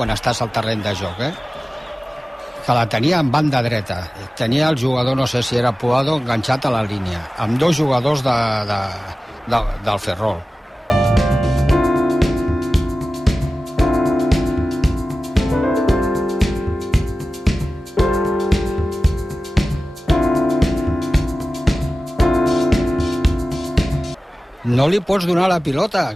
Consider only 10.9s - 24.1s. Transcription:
Already playing: C3 G3 A3 C4 F4 F5 G5 A5
10.90 G1 D5, open hi-hat, muted conga
11.04 A1, closed hi-hat, shaker
11.16 C5, kick, snare, closed hi-hat, high conga, shaker
11.31 B1, high conga, shaker
11.43 C2, open hi-hat
11.57 C#2, closed hi-hat, shaker
11.68 D3 C4 E4 F4, kick, closed hi-hat, shaker
11.84 shaker
11.96 muted conga, shaker
12.10 closed hi-hat, shaker
12.22 kick, snare, closed hi-hat, high conga, shaker
12.37 shaker
12.48 muted conga, low conga
12.62 closed hi-hat, shaker
12.74 kick, closed hi-hat, muted conga, low conga, shaker
12.89 shaker
13.01 muted conga, shaker
13.14 closed hi-hat, shaker
13.27 kick, snare, closed hi-hat, high conga, shaker
13.41 high conga, shaker
13.66 closed hi-hat, shaker
13.78 D3 C4 E4 F4, kick, closed hi-hat, shaker
13.94 shaker
14.06 muted conga, shaker
14.19 closed hi-hat, shaker
14.32 kick, snare, closed hi-hat, high conga, shaker
14.46 shaker
14.57 low conga
14.71 closed hi-hat, shaker
14.84 kick, closed hi-hat, muted conga, low conga, shaker
14.97 shaker
15.10 muted conga, shaker
15.24 closed hi-hat, shaker
15.36 C4 A4, kick, snare, closed hi-hat, high conga, shaker
15.49 D4 B4, high conga, shaker
15.63 E4 C5
15.75 C4 A4, closed hi-hat, shaker
15.88 G3 F4 A4 C5, kick, closed hi-hat, shaker
16.03 shaker
16.15 muted conga, shaker
16.29 closed hi-hat, shaker
16.41 kick, snare, closed hi-hat, high conga, shaker
16.55 shaker
16.67 low conga
16.81 closed hi-hat, shaker
16.93 kick, closed hi-hat, muted conga, low conga, shaker
17.07 shaker
17.20 muted conga, shaker
17.34 closed hi-hat, shaker
17.46 kick, snare, closed hi-hat, high conga, shaker
17.60 high conga, shaker
17.86 closed hi-hat, shaker
17.97 G3 F4 A4 C5, kick, closed hi-hat, shaker
18.13 shaker
18.25 muted conga, shaker
18.40 closed hi-hat, shaker
18.52 kick, snare, closed hi-hat, high conga, shaker
18.66 shaker
18.78 low conga
18.92 closed hi-hat, shaker
19.04 kick, closed hi-hat, muted conga, low conga, shaker
19.18 shaker
19.30 muted conga, shaker
19.44 closed hi-hat, shaker
19.56 kick, snare, closed hi-hat, high conga, shaker
19.70 high conga, shaker
19.96 closed hi-hat, shaker
20.08 D3 C4 E4 F4, kick, closed hi-hat, shaker
20.23 shaker
20.35 muted conga, shaker
20.50 closed hi-hat, shaker
20.62 kick, snare, closed hi-hat, high conga, shaker
20.77 shaker
20.87 low conga
21.02 closed hi-hat, shaker
21.14 kick, closed hi-hat, muted conga, low conga, shaker
21.28 shaker
21.40 muted conga, shaker
21.54 closed hi-hat, shaker
21.67 kick, snare, closed hi-hat, high conga, shaker
21.81 high conga, shaker
22.07 closed hi-hat, shaker
22.18 D3 C4 E4 F4, kick, closed hi-hat, shaker
22.34 shaker
22.46 open hi-hat, muted conga, shaker
22.60 closed hi-hat, shaker
22.72 kick, snare, closed hi-hat, high conga, shaker
22.87 shaker
22.98 open hi-hat, muted conga, low conga
23.12 closed hi-hat, shaker
23.25 kick, closed hi-hat, muted conga, low conga, shaker
23.39 shaker
23.51 open hi-hat, muted conga, shaker
23.64 closed hi-hat, shaker
23.77 kick, snare, closed hi-hat, high conga, shaker
23.90 high conga, shaker
24.04 open hi-hat

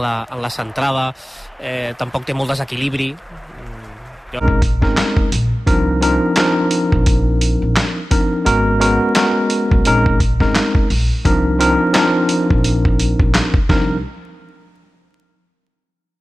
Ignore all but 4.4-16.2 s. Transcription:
Already playing: A#1 G#3 C4 C#4 D#4 A#4
4.48 kick
4.62 kick, closed hi-hat
4.82 G#1 G#3 C4 C#4 D#4 A#4, kick, snare
4.97 snare, clap, closed hi-hat
5.17 kick
5.32 A#1, closed hi-hat
5.66 C2 F3 C4 D4 D#4 A#4, kick, closed hi-hat
6.02 F3 C4 D4 D#4 A#4, closed hi-hat
6.36 F3 C4 D4 D#4 A#4, snare, clap, closed hi-hat
6.71 closed hi-hat
6.92 A#1, kick
7.06 kick, closed hi-hat
7.41 closed hi-hat
7.62 A#1
7.76 snare, clap, closed hi-hat
8.11 F3 C4 D4 D#4 A#4, kick, closed hi-hat
8.45 G#1 G#3 B3 C#4 F#4 A#4, closed hi-hat
8.80 G#3 B3 C#4 F#4 A#4, closed hi-hat
9.15 G#3 B3 C#4 F#4 A#4, snare, clap, closed hi-hat
9.50 closed hi-hat
9.71 B1, kick
9.85 A#1 G#3 C4 C#4 D#4 A#4, closed hi-hat
10.06 kick
10.20 kick, closed hi-hat
10.40 G#1 G#3 C4 C#4 D#4 A#4, kick, snare
10.55 snare, clap, closed hi-hat
10.75 kick
10.90 A#1, open hi-hat
11.25 C2 F3 C4 D4 D#4 A#4, kick, closed hi-hat
11.59 F3 C4 D4 D#4 A#4, closed hi-hat
11.93 F3 C4 D4 D#4 A#4, snare, clap, closed hi-hat
12.29 closed hi-hat
12.50 A#1, kick
12.64 closed hi-hat
12.85 kick
12.99 closed hi-hat
13.19 A#1, kick
13.34 snare, clap, closed hi-hat
13.54 kick
13.69 C2 F3 C4 D4 D#4 A#4, kick, snare

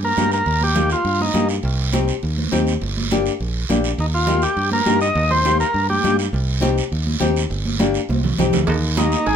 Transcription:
Already playing: G2
0.03 A#4, high conga
0.17 G2 A#3 D#4 G4, high conga, short guiro
0.32 A#4, short guiro
0.46 D#2, high conga, long guiro
0.61 G4, high conga
0.75 A#3 D#4 G4, high conga, short guiro
0.90 F4, short guiro
1.05 G2, high conga, long guiro
1.20 D#4, high conga
1.33 G2 A#3 D#4 G4, high conga, short guiro
1.49 short guiro
1.63 C2, high conga, long guiro
1.92 C4 D#4 G4, high conga, short guiro
2.08 short guiro
2.23 D#2, high conga, long guiro
2.38 high conga
2.52 D#2 C4 D#4 G4, high conga, short guiro
2.67 short guiro
2.82 G1, high conga, long guiro
2.97 high conga
3.11 A#3 D4 G4, high conga, short guiro
3.26 short guiro
3.40 A#1, high conga, long guiro
3.69 A#1 A#3 D4 G4, high conga, short guiro
3.84 short guiro
3.98 D#2 D#4, high conga, long guiro
4.14 F4
4.27 A#3 D#4 G4, high conga, short guiro
4.42 G4, short guiro
4.57 G2, high conga, long guiro
4.71 A#4, high conga
4.85 G2 A#3 D#4 G4, high conga, short guiro
5.01 D#5, short guiro
5.15 D#2, high conga, long guiro
5.31 C5, high conga
5.45 A#3 D#4 G4, high conga, short guiro
5.60 A#4, short guiro
5.74 G2, high conga, long guiro
5.89 G4, high conga
6.03 G2 A#3 D#4 G4, high conga, short guiro
6.19 short guiro
6.33 C2, high conga, long guiro
6.60 C4 D#4 G4, high conga, short guiro
6.78 short guiro
6.92 D#2, high conga, long guiro
7.06 high conga
7.20 D#2 C4 D#4 G4, high conga, short guiro
7.36 short guiro
7.50 G1, high conga, long guiro
7.65 high conga
7.79 A#3 D4 G4, high conga, short guiro
7.94 short guiro
8.09 C2, high conga, long guiro
8.24 low conga
8.38 C2 C4 D#4 G4, low conga, short guiro
8.53 D2, low conga, short guiro
8.67 D#2, cowbell, high conga, long guiro
8.97 A#3 D#4 G4, high conga, short guiro
9.12 short guiro
9.26 G#1 D#4 G#4, cowbell, high conga, long guiro

